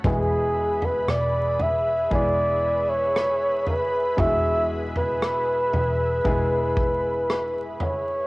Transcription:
<<
  \new Staff \with { instrumentName = "Analog synth pad" } { \time 4/4 \key e \mixolydian \tempo 4 = 58 <gis' b' e'' b''>1~ | <gis' b' e'' b''>1 | }
  \new Staff \with { instrumentName = "Flugelhorn" } { \time 4/4 \key e \mixolydian gis'8. b'16 d''8 e''8 d''8. cis''8. b'8 | e''8 r16 b'2~ b'8. cis''8 | }
  \new Staff \with { instrumentName = "Grand piano" } { \time 4/4 \key e \mixolydian <gis b e' gis'>2 <gis b e' gis'>2 | <gis b e' fis' gis'>2 <gis b e' gis'>2 | }
  \new Staff \with { instrumentName = "Grand piano" } { \clef bass \time 4/4 \key e \mixolydian b,4. r2 r8 | b,4. r2 r8 | }
  \new Staff \with { instrumentName = "Fingered electric bass" } { \clef bass \time 4/4 \key e \mixolydian e,,4 e,,4 e,,2 | e,,4. e,,8 e,,4. r8 | }
  \new DrumStaff \with { instrumentName = "Drums" } \drummode { \time 4/4 <bd tomfh>8. tomfh16 ss8 tomfh8 <bd tomfh>4 ss8 tomfh8 | <bd tomfh>8. tomfh16 ss8 tomfh8 <bd tomfh>8 bd8 ss8 tomfh8 | }
>>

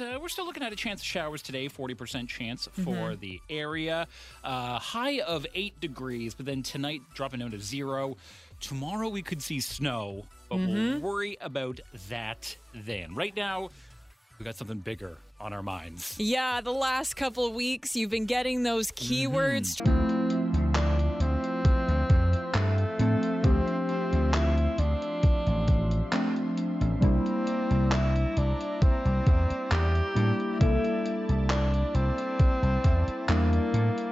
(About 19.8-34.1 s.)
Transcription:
<<
  \new Staff \with { instrumentName = "Analog synth pad" } { \time 4/4 \key d \minor \tempo 4 = 67 << { c'''1~ | c'''1 | bes''1 | a''1 | } \\ { <f e''>1~ | <f e''>1 | <e' d''>1~ | <e' d''>1 | } >> }
  \new Staff \with { instrumentName = "Tenor saxophone" } { \time 4/4 \key d \minor c'8 r8 d'8 c'4. a4 | c'4 e'8 d'2 r8 | c'4 e'8 d'8 c'4 g'4 | e'8 r8 d'8 c'4. bes4 | }
  \new Staff \with { instrumentName = "Synth keys" } { \time 4/4 \key d \minor <f a c' e'>2.~ <f a c' e'>8 <f a c' d'>8 | <f a c' g'>2. <f a c' d'>4 | <g bes d' e'>2.~ <g bes d' e'>8 <g bes d' e'>8 | <g bes d' a'>2. <g bes d' e'>4 | }
  \new Staff \with { instrumentName = "Slap bass" } { \clef bass \time 4/4 \key d \minor d,16 r8 d,8 r16 d,16 r8 d,16 f,16 r16 g,16 r16 a,16 r16 | d,16 r8 d,8 r16 d,16 r8 a,,8 r4 a,,16 | c,16 r8 c,8 r16 c,16 r8 c,16 e,16 r16 e,16 r16 a,16 r16 | c,16 r8 c,8 r16 c,16 r8 c,16 e,16 r16 e,16 r16 a,16 r16 | }
  \new DrumStaff \with { instrumentName = "Drums" } \drummode { \time 4/4 <hh bd>16 hh16 hh16 hh16 <hc hh>16 hh16 hh16 hh16 <hh bd>16 hh16 <hh bd>16 hh16 <hc hh>16 hh16 hh16 hh16 | <hh bd>16 hh16 hh16 hh16 <hc hh>16 hh16 hh16 hh16 <hh bd>16 hh16 <hh bd>16 hh16 <hc hh>16 hh16 hh16 hh16 | <hh bd>16 hh16 hh16 hh16 <hc hh>16 hh16 hh16 hh16 <hh bd>16 hh16 <hh bd>16 hh16 <hc hh>16 hh16 hh16 hh16 | <hh bd>16 hh16 hh16 hh16 <hc hh>16 hh16 hh16 hh16 <hh bd>16 hh16 <hh bd>16 hh16 <hc hh>16 hh16 hh16 hh16 | }
>>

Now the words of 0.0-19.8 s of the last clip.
uh, we're still looking at a chance of showers today, 40% chance for Mm-hmm. the area. Uh, high of 8 degrees, but then tonight dropping down to zero. Tomorrow we could see snow, but Mm-hmm. we'll worry about that then. Right now, we got something bigger on our minds. Yeah, the last couple of weeks you've been getting those keywords mm-hmm.